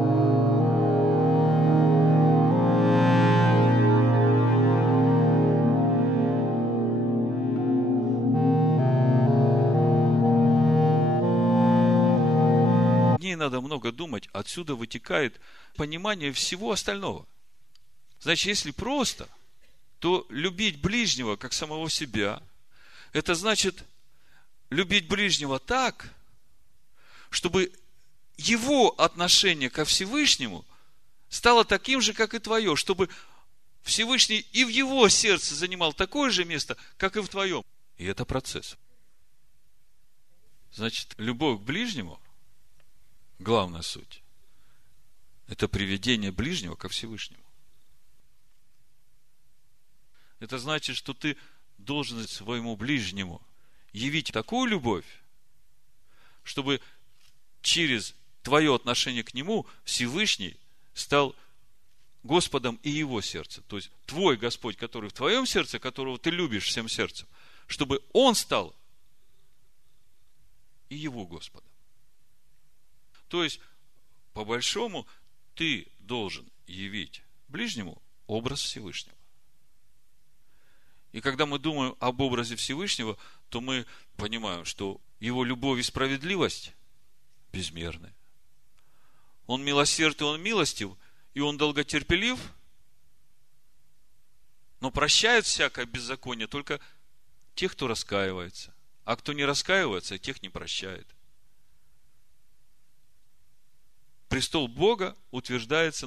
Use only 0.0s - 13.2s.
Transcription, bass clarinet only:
0, 0, Header, 1, 2, 480
1, 0, Start_track
1, 0, Key_signature, -3, "minor"
1, 0, Tempo, 967742
1, 283, Time_signature, 4, 2, 24, 8
1, 6534, End_track
2, 0, Start_track
2, 0, Title_t, "Bass clarinet"
2, 0, Program_c, 0, 71
2, 0, Note_on_c, 0, 49, 75
2, 296, Note_on_c, 0, 51, 88
2, 303, Note_off_c, 0, 49, 0
2, 1249, Note_on_c, 0, 53, 107
2, 1256, Note_off_c, 0, 51, 0
2, 2072, Note_off_c, 0, 53, 0
2, 2196, Note_on_c, 0, 51, 82
2, 3139, Note_off_c, 0, 51, 0
2, 4120, Note_on_c, 0, 51, 77
2, 4359, Note_on_c, 0, 48, 79
2, 4366, Note_off_c, 0, 51, 0
2, 4597, Note_on_c, 0, 49, 83
2, 4605, Note_off_c, 0, 48, 0
2, 4830, Note_on_c, 0, 51, 74
2, 4838, Note_off_c, 0, 49, 0
2, 5072, Note_off_c, 0, 51, 0
2, 5075, Note_on_c, 0, 51, 86
2, 5539, Note_off_c, 0, 51, 0
2, 5562, Note_on_c, 0, 53, 81
2, 6037, Note_on_c, 0, 51, 83
2, 6044, Note_off_c, 0, 53, 0
2, 6276, Note_on_c, 0, 53, 82
2, 6283, Note_off_c, 0, 51, 0
2, 6514, Note_on_c, 0, 51, 101
2, 6522, Note_off_c, 0, 53, 0
2, 6534, Note_off_c, 0, 51, 0
2, 6534, End_track
0, 0, End_of_file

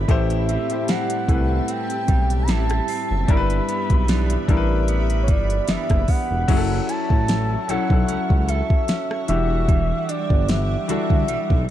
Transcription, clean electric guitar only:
0, 0, Header, 1, 2, 480
1, 0, Start_track
1, 0, Tempo, 800000
1, 52, Time_signature, 4, 2, 24, 8
1, 7024, End_track
2, 0, Start_track
2, 0, Title_t, "Clean electric guitar"
2, 0, Program_c, 0, 27
2, 0, Note_on_c, 0, 52, 66
2, 0, Note_on_c, 0, 59, 58
2, 54, Note_on_c, 0, 45, 87
2, 57, Note_on_c, 0, 64, 70
2, 104, Note_off_c, 0, 59, 0
2, 294, Note_on_c, 0, 60, 65
2, 529, Note_off_c, 0, 60, 0
2, 531, Note_off_c, 0, 52, 0
2, 533, Note_on_c, 0, 55, 64
2, 536, Note_on_c, 0, 60, 65
2, 537, Note_off_c, 0, 64, 0
2, 540, Note_on_c, 0, 64, 70
2, 770, Note_off_c, 0, 55, 0
2, 772, Note_on_c, 0, 55, 59
2, 1003, Note_off_c, 0, 60, 0
2, 1010, Note_on_c, 0, 60, 64
2, 1247, Note_off_c, 0, 55, 0
2, 1249, Note_on_c, 0, 55, 61
2, 1488, Note_off_c, 0, 60, 0
2, 1490, Note_off_c, 0, 55, 0
2, 1493, Note_on_c, 0, 55, 62
2, 1495, Note_on_c, 0, 60, 66
2, 1496, Note_off_c, 0, 64, 0
2, 1499, Note_on_c, 0, 64, 73
2, 1726, Note_off_c, 0, 60, 0
2, 1733, Note_on_c, 0, 60, 59
2, 1969, Note_off_c, 0, 45, 0
2, 1972, Note_on_c, 0, 43, 83
2, 1973, Note_off_c, 0, 64, 0
2, 1976, Note_on_c, 0, 62, 70
2, 2024, Note_off_c, 0, 60, 0
2, 2213, Note_on_c, 0, 59, 66
2, 2448, Note_off_c, 0, 59, 0
2, 2449, Note_off_c, 0, 55, 0
2, 2451, Note_off_c, 0, 62, 0
2, 2451, Note_on_c, 0, 52, 66
2, 2455, Note_on_c, 0, 59, 67
2, 2458, Note_on_c, 0, 62, 72
2, 2690, Note_off_c, 0, 52, 0
2, 2692, Note_on_c, 0, 52, 64
2, 2926, Note_off_c, 0, 59, 0
2, 2933, Note_on_c, 0, 59, 65
2, 3170, Note_off_c, 0, 52, 0
2, 3172, Note_on_c, 0, 52, 62
2, 3408, Note_off_c, 0, 59, 0
2, 3409, Note_off_c, 0, 52, 0
2, 3412, Note_off_c, 0, 62, 0
2, 3412, Note_on_c, 0, 52, 64
2, 3415, Note_on_c, 0, 59, 67
2, 3419, Note_on_c, 0, 62, 69
2, 3647, Note_off_c, 0, 59, 0
2, 3654, Note_on_c, 0, 59, 63
2, 3891, Note_off_c, 0, 52, 0
2, 3892, Note_off_c, 0, 43, 0
2, 3894, Note_on_c, 0, 54, 79
2, 3945, Note_off_c, 0, 59, 0
2, 3947, Note_off_c, 0, 62, 0
2, 4135, Note_on_c, 0, 64, 62
2, 4614, Note_on_c, 0, 61, 64
2, 4615, Note_off_c, 0, 64, 0
2, 4617, Note_on_c, 0, 64, 66
2, 4621, Note_on_c, 0, 69, 66
2, 4845, Note_off_c, 0, 61, 0
2, 4853, Note_on_c, 0, 61, 67
2, 5084, Note_off_c, 0, 69, 0
2, 5091, Note_on_c, 0, 69, 70
2, 5325, Note_off_c, 0, 61, 0
2, 5332, Note_on_c, 0, 61, 62
2, 5571, Note_on_c, 0, 52, 78
2, 5623, Note_off_c, 0, 69, 0
2, 5624, Note_off_c, 0, 61, 0
2, 5809, Note_off_c, 0, 52, 0
2, 5811, Note_on_c, 0, 52, 85
2, 5829, Note_off_c, 0, 54, 0
2, 6052, Note_on_c, 0, 62, 69
2, 6070, Note_off_c, 0, 64, 0
2, 6532, Note_off_c, 0, 62, 0
2, 6532, Note_on_c, 0, 55, 64
2, 6535, Note_on_c, 0, 62, 63
2, 6539, Note_on_c, 0, 66, 72
2, 6769, Note_off_c, 0, 55, 0
2, 6772, Note_on_c, 0, 55, 63
2, 7005, Note_off_c, 0, 66, 0
2, 7024, Note_off_c, 0, 52, 0
2, 7024, Note_off_c, 0, 55, 0
2, 7024, Note_off_c, 0, 62, 0
2, 7024, End_track
0, 0, End_of_file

